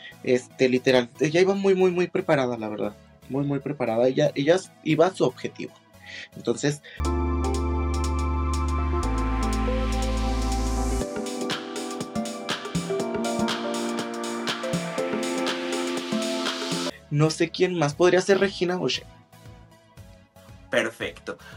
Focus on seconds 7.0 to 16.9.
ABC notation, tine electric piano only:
X:1
M:4/4
L:1/16
Q:"Swing 16ths" 1/4=121
K:Ephr
V:1 name="Tine electric piano"
[CEFA]3 [CEFA]12- [CEFA] | [B,CEA]3 [A,CEG]6- [A,CEG] [B,CEG]4 [B,CEG]2 | [B,DEG]3 [B,DEG]12- [B,DEG] | [_B,DF_B]3 [B,DFB]8- [B,DFB]3 z2 |
[CEFA]3 [CEFA]12- [CEFA] |]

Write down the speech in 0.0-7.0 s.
Este, literal. Ella iba muy, muy, muy preparada, la verdad. Muy, muy preparada. Ella, ella iba a su objetivo. Entonces,